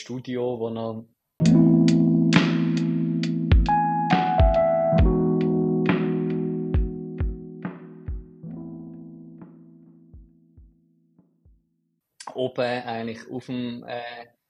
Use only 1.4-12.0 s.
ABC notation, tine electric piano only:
X:1
M:4/4
L:1/16
Q:"Swing 16ths" 1/4=68
K:Alyd
V:1 name="Tine electric piano"
z8 z2 g2 f e e2 | z16 | z16 |]
V:2 name="Tine electric piano"
[E,A,B,=CE]16 | [E,G,B,DF]16 | [E,A,B,=CE]16 |]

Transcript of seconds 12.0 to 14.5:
oben eigentlich auf dem, äh,